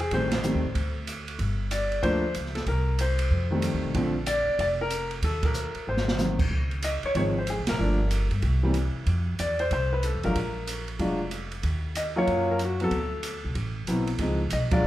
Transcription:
0.00 G#4
0.11 A1 D#3 G3 A3 C4 C5, kick, ride
0.31 C5, snare, ride
0.43 D#3 G3 A3 C4, hi-hat pedal
0.55 D#2
0.65 A2
0.75 D2, kick, ride
1.07 hi-hat pedal, ride
1.28 ride
1.39 G1, kick, ride
1.71 D5, hi-hat pedal, ride
1.92 ride
2.03 D2 F3 A3 A#3 D4 C5, kick, ride
2.34 C#2, hi-hat pedal, ride
2.46 snare
2.55 A4, snare, ride
2.66 C2 A#4, kick, ride
2.99 C5, hi-hat pedal, ride
3.19 ride
3.31 F2, kick
3.51 D#3 G3 A3 C4
3.62 hi-hat pedal, ride
3.74 D#2
3.85 B1
3.94 A#1 D3 F3 A3 C4, kick, ride
4.26 D5, hi-hat pedal, ride
4.48 muted upright bass stroke
4.59 F1 D5, kick, ride
4.81 A#4
4.90 hi-hat pedal, ride
5.11 ride
5.22 D#2 A4, kick, ride
5.43 A#4, kick, ride
5.54 hi-hat pedal
5.75 muted upright bass stroke, ride
5.87 G#1 C5
5.97 snare
6.08 snare
6.18 D#3 F#3 A#3 C4, snare, hi-hat pedal
6.39 kick, crash
6.51 C#2, kick
6.71 ride
6.82 D#5, hi-hat pedal, ride
7.03 C#5, muted upright bass stroke, ride
7.15 G#1 D#3 F3 G#3 C4 C#5, kick, ride
7.38 C5
7.47 G#4, hi-hat pedal, ride
7.58 C2
7.67 F#1 A#4, snare, ride
7.79 G1 F3 A3 A#3 D4
8.11 hi-hat pedal, ride
8.31 G2, ride
8.42 C2, kick, ride
8.63 E3 G3 A#3 C4
8.74 hi-hat pedal, ride
8.95 muted upright bass stroke
9.06 F2, kick, ride
9.39 E2 D5, hi-hat pedal, ride
9.59 C5, ride
9.71 C2 C5, kick, ride
9.93 B4
10.03 A4, hi-hat pedal, ride
10.14 E2
10.23 A1 F#3 G#3 D4 F4 A#4, ride
10.35 A#1, kick, ride
10.67 hi-hat pedal, ride
10.88 ride
10.99 F1 F#3 G#3 D4 F4, kick, ride
11.31 hi-hat pedal, ride
11.52 ride
11.63 D#2, kick, ride
11.95 D#5, hi-hat pedal, ride
12.16 F#3 A#3 C#4 F4 C#5
12.27 F#2, kick, ride
12.51 A#4
12.59 hi-hat pedal, ride
12.65 F#4
12.80 F#3 B3 C4 F#4 A4, ride
12.91 D2, kick, ride
13.23 hi-hat pedal, ride
13.44 C2
13.55 A1, kick, ride
13.87 B1 F#3 B3 C4 E4, hi-hat pedal, ride
14.07 ride
14.18 C#2 F3 G#3 C4 D#4, kick, ride
14.50 B1 D#5, hi-hat pedal, ride
14.71 F#3 G#3 D4 F4 D5, kick, ride
14.84 A#1

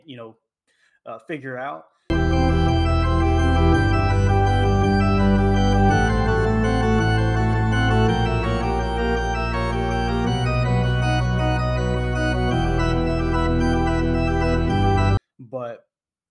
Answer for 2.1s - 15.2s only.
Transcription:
Already playing: E1 E2
2.15 G4
2.32 C4 G5
2.50 E3 G4
2.68 E1 E2 G5
2.85 E5
3.04 E3 C5
3.21 G4
3.39 C4 G5
3.56 E3 G4
3.74 G1 G2 G5
3.93 E5
4.10 G3 B4
4.29 G4
4.46 B3 G5
4.65 G3 G4
4.83 G1 G2 G5
5.01 E5
5.19 G3 B4
5.38 G4
5.56 B3 G5
5.74 G3 G4
5.90 A1 A2 F#5
6.09 C5
6.27 A3 F#4
6.46 A3
6.64 C4 F#5
6.82 A3 F#4
7.00 A1 A2 F#5
7.18 C5
7.36 A3 F#4
7.55 A3
7.72 C4 F#5
7.90 A3 F#4
8.08 A#1 A#2 G5
8.26 E5
8.43 A#3 C#5
8.62 G4
8.80 G5
8.98 A#3 G4
9.16 G5
9.35 E5
9.53 A#3 C#5
9.72 G4
9.90 G5
10.08 A#3 G4
10.27 B1 B2 F#5
10.46 D#5
10.65 F#3 B4
10.83 F#4
11.02 D#4 F#5
11.21 F#3 F#4
11.39 D#4 F#5
11.59 D#5
11.77 F#3 B4
11.96 F#4
12.15 D#4 F#5
12.34 F#3 F#4
12.51 E1 E2 G5
12.65 G4
12.79 B4 E5
12.93 B2
13.07 E5
13.19 G4
13.33 B3 B4 E5
13.47 B2
13.60 B2 G5
13.73 G4
13.87 B4 E5
14.01 B2
14.14 E5
14.27 G4
14.41 B3 B4 E5
14.55 B2
14.70 G1 G2 G5
14.83 G4
14.97 B4 E5
15.10 G3

